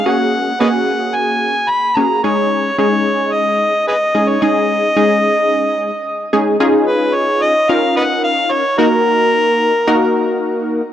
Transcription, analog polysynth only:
\new Staff \with { instrumentName = "Analog polysynth" } { \time 4/4 \key des \mixolydian \tempo 4 = 110 <bes des' ges' aes'>4 <bes des' ges' aes'>4. r4 <bes des' ges' aes'>8 | <aes des' ees' aes'>4 <aes des' ees' aes'>4. r4 <aes des' ees' aes'>8 | <aes des' ees' aes'>4 <aes des' ees' aes'>4. r4 <aes des' ees' aes'>8 | <des' ees' f' aes'>4. r8 <des' ees' f' bes'>4. r8 |
<bes ees' ges' bes'>4. r8 <bes ees' ges' bes'>4. r8 | }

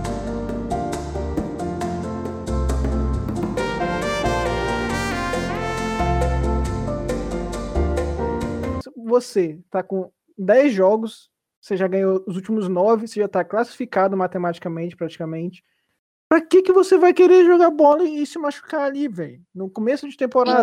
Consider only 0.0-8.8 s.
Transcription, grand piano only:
\new Staff \with { instrumentName = "Grand piano" } { \time 4/4 \key g \minor \tempo 4 = 136 <f f' f''>8 <bes bes' d''>4 <f f' f''>4 <bes bes' d''>4 <f f' f''>8 | <f f' f''>8 <a a' c''>4 <a a' c''>4 <a a' c''>4 <f f' f''>8 | r8 <f f' f''>8 <d' d'' d'''>8 <f f' f''>4 <bes bes' bes''>4 <c' c'' c'''>8 | <f f' f''>4 <a a' a''>8 <f f' f''>4 <a a' a''>4 <d' d'' d'''>8~ |
<d' d'' d'''>8 <f f' f''>8 <d' d'' d'''>8 <f f' f''>4 <bes bes' bes''>4 <c' c'' c'''>8 | }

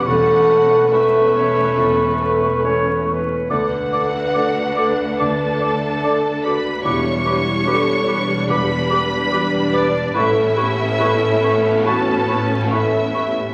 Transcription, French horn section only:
\new Staff \with { instrumentName = "French horn section" } { \time 4/4 \key a \mixolydian \tempo 4 = 71 a'2.~ a'8 r8 | b'2. a'8 fis'8 | e'4 a'8 g'8 b'8 g'8 g'8 b'8 | a'8 g'8 a'4 fis'8 e'8 a'8 g'8 | }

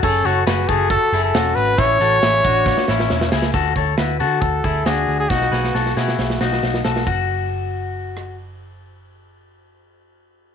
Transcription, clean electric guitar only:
\new Staff \with { instrumentName = "Clean electric guitar" } { \time 4/4 \key b \dorian \tempo 4 = 136 <cis' gis'>8 <a' cis''>8 <gis' b'>8 <fis' a'>4 <e' gis'>8 <cis' fis'>4 | <cis' e'>8 <fis' a'>8 <e' gis'>8 <d' fis'>4 <cis' e'>4 <e' gis'>8 | <fis' a'>8 <a' cis''>8 <fis' b'>8 <fis' a'>4 <e' gis'>8 <d' fis'>4 | <dis' fis'>8 <gis' b'>8 <fis' a'>8 <e' gis'>4 <dis' fis'>4 <fis' a'>8 |
fis'2. r4 | r1 | }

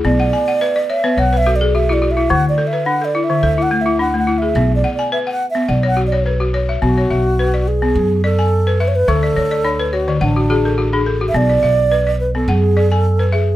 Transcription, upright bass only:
\new Staff \with { instrumentName = "Upright bass" } { \clef bass \time 4/4 \key b \dorian \tempo 4 = 106 b,,8 r4. b,,2 | d,8 r4. d,2 | b,,8 r4. b,,2 | b,,8 b,,4. fis,2 |
d,8 d,4. a,,2 | b,,8 b,,4. fis,2 | }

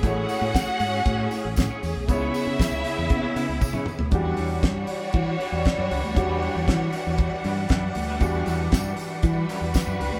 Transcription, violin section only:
\new Staff \with { instrumentName = "Violin section" } { \time 4/4 \key e \mixolydian \tempo 4 = 117 <fis' fis''>2.~ <fis' fis''>8 r8 | <e' e''>2.~ <e' e''>8 r8 | <g fis' cis''>1~ | <g fis' cis''>1 |
r2 <g fis' b'>2 | }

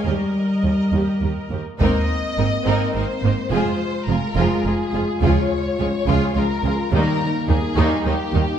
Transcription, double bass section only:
\new Staff \with { instrumentName = "Double bass section" } { \clef bass \time 3/4 \key aes \major \tempo 4 = 105 ees,8 r8 ees,8 ees,8 ees,8 ees,8 | aes,,8 r8 aes,,8 aes,,8 aes,,8 aes,,8 | f,,8 r8 f,,8 f,,8 f,,8 f,,8 | des,8 r8 des,8 des,8 des,8 des,8 |
ees,8 r8 ees,8 ees,8 ees,8 ees,8 | }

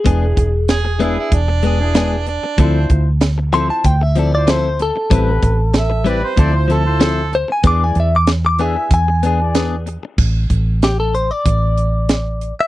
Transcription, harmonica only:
\new Staff \with { instrumentName = "Harmonica" } { \time 4/4 \key e \phrygian \tempo 4 = 95 r4 gis'8 e'16 e'16 d'4. d'8~ | d'8 r2. r8 | r4 e''8 d''16 c''16 d''16 c''16 a'8 a'8 r8 | r1 |
r1 | }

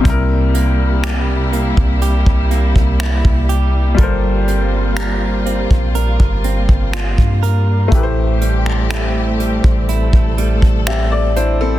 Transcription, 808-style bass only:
\new Staff \with { instrumentName = "808-style bass" } { \clef bass \time 4/4 \key g \dorian \tempo 4 = 61 c,4.~ c,16 c,8 c,8 c,8 c,8. | g,,4.~ g,,16 bes,,8 g,,8 g,,8 g,8. | a,,4.~ a,,16 a,,8 a,,8 a,,4~ a,,16 | }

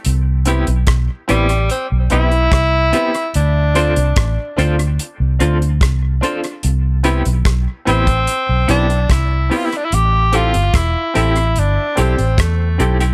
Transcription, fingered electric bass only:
\new Staff \with { instrumentName = "Fingered electric bass" } { \clef bass \time 4/4 \key c \major \tempo 4 = 73 c,8. b,,16 b,,16 r16 a,,8 r16 b,,16 b,,8 c,8 r8 | d,8. c,16 a,,16 r16 d,8 r16 c,16 d,8 c,8 r8 | c,8. b,,16 b,,16 r16 a,,8 r16 b,,16 b,,8 c,8 r8 | a,,8. g,,16 e,,16 r16 a,,8 g,,16 r16 b,,16 a,,16 e,8 b,,8 | }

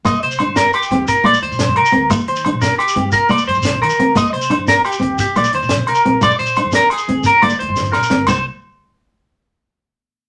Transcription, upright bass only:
\new Staff \with { instrumentName = "Upright bass" } { \clef bass \time 12/8 \key c \minor \tempo 4. = 116 c,16 r16 c8. g,8 r8. ees,8 r8 bes,,16 r16 ees,16 bes,16 bes,,16 g,16 c16 r16 d,8 | ees,16 r16 ees8. bes,,8 r8. g,8 r8 c,16 r16 g,16 c16 c,16 bes,,16 ees16 r16 d,8 | c,16 r16 c8. g,8 r8. ees,8 r8 bes,,16 r16 ees,16 bes,16 bes,,16 g,16 c16 r16 bes,,8 | bes,,16 r16 bes,8. f,8 r8. d,8 r8 g,,16 r16 d,16 g,16 g,,16 f,16 bes,16 r16 g,,8 |
c,8 r1 r4. | }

